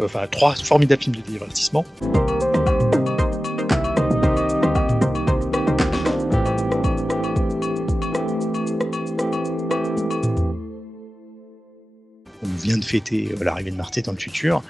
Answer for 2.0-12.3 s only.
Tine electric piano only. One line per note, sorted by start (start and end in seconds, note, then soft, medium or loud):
2.00 2.17 E3 medium
2.00 2.16 A3 medium
2.00 2.17 B3 medium
2.00 2.15 C4 medium
2.00 2.16 D4 loud
2.00 2.10 E4 loud
2.00 2.16 G4 loud
2.00 2.13 E5 medium
2.00 2.17 G5 medium
2.00 2.16 A5 medium
2.12 2.45 D#3 medium
2.12 2.46 A#3 medium
2.12 2.46 C4 medium
2.12 2.47 G4 loud
2.52 3.37 A#3 medium
2.52 3.38 C4 medium
2.52 3.36 D#4 medium
2.52 3.38 G4 medium
3.95 4.17 D#3 medium
3.95 4.18 A#3 medium
3.95 4.18 C4 medium
3.95 4.19 G4 medium
4.21 4.54 D#3 loud
4.21 4.54 A#3 medium
4.21 4.55 C4 medium
4.21 4.55 G4 loud
4.61 5.35 A#3 medium
4.61 5.36 C4 medium
4.61 5.35 D#4 medium
4.61 5.36 G4 loud
5.52 5.95 D#3 medium
5.52 5.95 A#3 medium
5.52 5.96 C4 medium
5.52 5.97 G4 medium
6.04 6.26 D#3 medium
6.04 6.27 A#3 medium
6.04 6.27 C4 medium
6.04 6.28 D4 loud
6.30 6.62 E3 loud
6.30 6.63 A3 loud
6.30 6.64 C4 loud
6.30 6.64 G4 loud
6.70 7.02 E3 medium
6.70 7.02 A3 medium
6.70 7.03 C4 medium
6.70 7.03 D4 medium
7.08 7.93 E3 medium
7.08 7.93 A3 medium
7.08 7.94 C4 medium
7.08 7.95 G4 loud
8.13 8.97 E3 medium
8.13 8.98 A3 medium
8.13 8.98 C4 medium
8.13 8.99 G4 loud
9.17 9.60 E3 medium
9.17 9.61 A3 medium
9.17 9.61 C4 medium
9.17 9.62 G4 loud
9.69 10.33 E3 medium
9.69 10.34 A3 medium
9.69 10.34 C4 medium
9.69 10.35 G4 loud